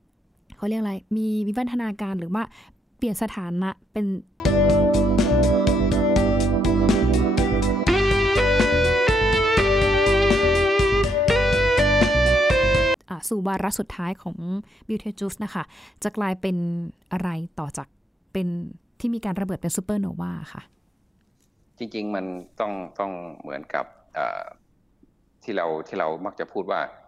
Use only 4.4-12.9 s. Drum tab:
CC |-------|-------|x------|-------|
HH |xxxxxxx|xxxxxxx|-xxxxxx|xxxxxxx|
SD |---o---|---o-o-|---o---|---o--o|
BD |oo---oo|o-o--o-|oo---oo|oo---oo|

CC |-------|
HH |xxxxxxx|
SD |---o---|
BD |oo---oo|